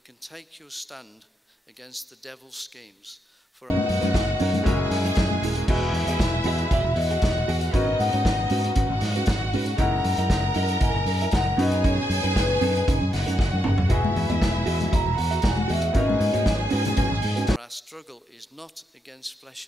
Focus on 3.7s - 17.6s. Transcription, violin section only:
3.70 4.63 F#4 medium
3.70 4.63 F#5 medium
4.66 5.66 G#4 medium
4.66 5.66 G#5 medium
5.68 6.94 E4 medium
5.68 6.94 E5 loud
6.96 7.72 F#4 medium
6.96 7.72 F#5 medium
7.73 8.74 D#4 medium
7.73 8.74 D#5 medium
8.76 9.77 F#4 medium
8.76 9.77 F#5 loud
9.78 11.55 A#4 medium
9.78 11.55 A#5 medium
11.58 13.09 G#4 loud
11.58 13.09 G#5 loud
13.13 13.88 F#4 medium
13.13 13.89 F#5 medium
13.90 15.15 E4 medium
13.90 15.15 E5 medium
15.17 15.93 F#4 medium
15.17 15.93 F#5 medium
15.95 17.56 G#4 medium
15.95 17.56 G#5 loud

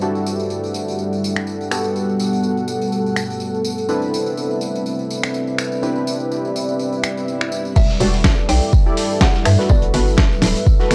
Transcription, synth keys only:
0.02 1.69 D4 medium
0.02 1.69 E4 medium
0.02 1.69 F#4 medium
0.02 1.69 G4 medium
0.02 1.69 A4 medium
1.71 3.86 B3 medium
1.71 3.86 F#4 medium
1.71 3.87 G4 medium
1.71 3.87 A4 medium
3.89 5.80 C4 medium
3.89 5.80 D4 medium
3.89 5.80 E4 medium
3.89 5.80 A4 medium
3.89 5.80 B4 medium
5.82 7.73 C4 medium
5.82 7.74 D4 medium
5.82 7.74 E4 medium
5.82 7.74 G4 medium
5.82 7.74 B4 medium
8.00 8.13 F#4 medium
8.00 8.13 G4 medium
8.00 8.13 A4 medium
8.00 8.13 D5 loud
8.86 9.43 E4 medium
8.86 9.43 G4 medium
8.86 9.43 A4 medium
8.86 9.43 D5 loud
9.59 9.91 F#4 medium
9.59 9.91 A4 medium
9.59 9.91 B4 medium
9.94 10.07 F#4 medium
9.94 10.07 A4 medium
9.94 10.07 B4 loud
10.80 10.95 F#4 medium
10.80 10.95 A4 medium
10.80 10.95 B4 loud

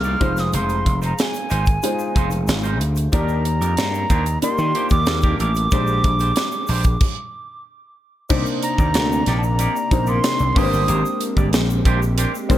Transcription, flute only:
0.00 0.41 F6 loud
0.40 0.55 D#6 medium
0.55 1.00 C6 medium
1.05 1.22 A#5 medium
1.21 2.82 G#5 medium
3.13 4.39 A#5 loud
4.43 4.88 C6 loud
4.92 5.36 D6 loud
5.41 7.63 D6 loud
8.63 9.33 A#5 medium
9.38 9.46 A5 medium
9.44 10.11 A#5 medium
10.09 10.59 C6 loud
10.58 11.22 D#6 loud

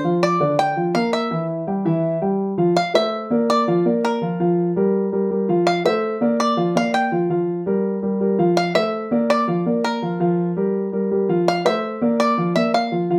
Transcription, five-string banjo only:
0.00 0.21 C5 medium
0.23 0.59 D5 medium
0.59 0.93 G5 loud
0.95 1.12 F5 medium
1.13 1.47 E5 medium
2.77 2.93 F5 loud
2.95 3.51 E5 loud
3.50 4.00 D5 loud
4.05 5.09 A#4 medium
5.67 5.85 F5 loud
5.86 6.36 E5 medium
6.40 6.77 D5 medium
6.77 6.93 F5 loud
6.94 7.99 G5 medium
8.57 8.74 F5 loud
8.75 9.30 E5 loud
9.30 9.80 D5 loud
9.84 10.89 A#4 medium
11.48 11.64 F5 loud
11.66 12.19 E5 loud
12.20 12.53 D5 loud
12.56 12.72 E5 medium
12.74 13.19 F5 medium

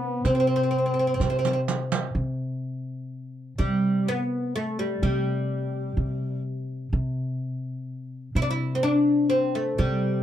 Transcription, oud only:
0.00 0.27 B3 medium
0.26 0.32 C4 medium
0.35 0.39 C4 medium
0.40 0.46 C4 medium
0.47 0.54 C4 soft
0.56 0.62 C4 medium
0.63 0.70 C4 soft
0.71 0.77 C4 medium
0.78 0.85 C4 soft
0.86 0.92 C4 soft
0.94 0.98 C4 soft
0.99 1.06 C4 medium
1.07 1.13 C4 soft
1.14 1.21 C4 medium
1.22 1.29 C4 soft
1.30 1.37 C4 medium
1.39 1.45 C4 medium
1.47 1.52 C4 medium
1.53 1.60 C4 soft
3.58 4.08 G3 medium
4.08 4.55 B3 loud
4.56 4.77 A3 medium
4.79 5.02 G3 medium
5.03 6.41 G3 medium
8.36 8.42 E4 medium
8.42 8.49 D4 medium
8.51 8.83 E4 medium
8.75 8.83 C4 medium
8.83 9.29 D4 medium
9.30 9.55 C4 medium
9.55 9.79 A3 medium
9.78 10.22 G3 medium

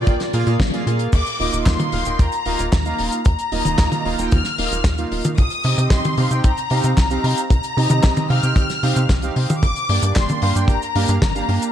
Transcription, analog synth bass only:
0.07 0.18 A#1 medium
0.34 0.44 A#2 medium
0.47 0.58 A#2 loud
0.60 0.71 A#1 medium
0.87 1.08 A#2 medium
1.13 1.24 D#2 medium
1.40 1.50 D#1 loud
1.53 1.64 D#1 loud
1.66 1.77 D#2 medium
1.93 2.04 D#1 loud
2.06 2.17 D#1 medium
2.19 2.30 D#2 medium
2.46 2.57 D#1 medium
2.59 2.70 D#1 loud
2.73 2.94 D#2 loud
2.99 3.10 D#1 medium
3.26 3.36 D#2 loud
3.52 3.63 D#1 loud
3.65 3.76 D#1 loud
3.79 3.90 D#2 medium
4.05 4.16 D#1 loud
4.18 4.29 D#1 medium
4.32 4.43 D#2 medium
4.58 4.69 D#1 medium
4.72 4.82 D#1 loud
4.84 5.06 D#2 loud
5.11 5.22 D#1 medium
5.38 5.49 C2 medium
5.64 5.75 C3 loud
5.78 5.89 C3 loud
5.90 6.01 C2 medium
6.18 6.28 C3 loud
6.31 6.42 C3 medium
6.44 6.55 C2 medium
6.71 6.81 C3 medium
6.84 6.95 C3 loud
6.97 7.19 C2 loud
7.24 7.35 C3 medium
7.50 7.61 C2 loud
7.77 7.88 C3 loud
7.90 8.01 C3 loud
8.04 8.14 C2 medium
8.30 8.41 C3 loud
8.43 8.54 C3 medium
8.56 8.67 C2 medium
8.83 8.94 C3 medium
8.96 9.07 C3 loud
9.09 9.31 C2 loud
9.36 9.47 C3 medium
9.63 9.74 G1 loud
9.89 10.00 G2 loud
10.02 10.13 G2 loud
10.16 10.27 G1 medium
10.42 10.53 G2 loud
10.56 10.66 G2 medium
10.68 10.79 G1 medium
10.95 11.06 G2 medium
11.09 11.19 G2 loud
11.22 11.43 G1 loud
11.49 11.59 G2 medium

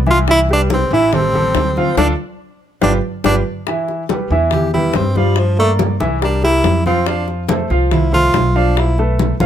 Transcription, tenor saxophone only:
0.10 0.19 F4 loud
0.31 0.40 E4 loud
0.53 0.62 D4 loud
0.73 0.92 C4 loud
0.93 1.15 E4 loud
1.14 1.97 C4 medium
1.97 2.08 D4 loud
2.83 2.93 D4 medium
3.25 3.35 D4 medium
4.53 4.72 G4 medium
4.74 4.97 E4 medium
4.95 5.18 C4 medium
5.17 5.40 G3 medium
5.39 5.59 F3 medium
5.60 5.72 A3 loud
6.24 6.43 D4 medium
6.44 6.83 E4 loud
6.86 7.09 C4 medium
7.07 7.28 D4 medium
7.92 8.12 E4 medium
8.14 8.58 F4 loud
8.56 8.80 D4 medium
8.79 8.99 E4 medium

